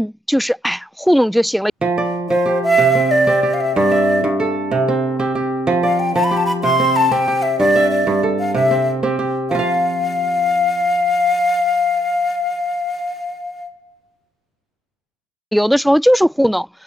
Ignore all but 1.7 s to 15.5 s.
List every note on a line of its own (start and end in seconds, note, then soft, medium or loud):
1.81 2.29 F3 medium
1.98 3.08 D5 medium
2.29 2.82 F3 medium
2.29 2.59 C5 medium
2.46 3.27 G4 medium
2.64 3.13 E5 loud
2.78 3.79 C3 medium
2.95 3.27 C4 medium
3.11 3.55 D5 medium
3.27 4.88 C4 medium
3.27 3.43 G4 medium
3.43 4.84 G4 medium
3.54 3.62 F5 medium
3.61 3.75 E5 medium
3.76 4.23 G2 medium
3.76 4.20 D5 medium
3.91 4.95 E5 medium
4.24 4.76 G2 medium
4.40 5.71 A4 medium
4.71 5.72 C3 medium
4.88 5.19 C4 medium
5.19 6.79 C4 medium
5.19 5.35 G4 medium
5.35 6.31 G4 medium
5.67 6.14 F3 medium
5.83 6.94 D5 medium
5.83 6.01 F5 medium
6.00 6.15 G5 medium
6.15 6.68 F3 medium
6.15 6.25 A5 medium
6.24 6.39 B5 medium
6.31 7.11 G4 medium
6.37 6.45 A5 medium
6.46 6.52 B5 medium
6.63 7.65 C3 medium
6.63 6.98 C6 medium
6.80 7.11 C4 medium
6.96 7.13 A5 medium
7.11 8.70 C4 medium
7.11 7.27 G4 medium
7.11 7.44 G5 medium
7.28 8.69 G4 medium
7.42 7.58 E5 medium
7.59 8.06 G2 medium
7.59 7.89 D5 medium
7.76 8.79 E5 medium
7.91 8.21 D5 medium
8.07 8.60 G2 medium
8.23 9.55 A4 medium
8.39 8.54 F5 medium
8.54 9.56 C3 medium
8.54 8.89 E5 medium
8.71 9.03 C4 medium
9.03 10.83 C4 medium
9.03 9.19 G4 medium
9.19 10.60 G4 medium
9.50 13.69 F3 medium
9.50 13.63 F5 medium
9.55 13.73 F4 medium
9.59 13.77 F5 medium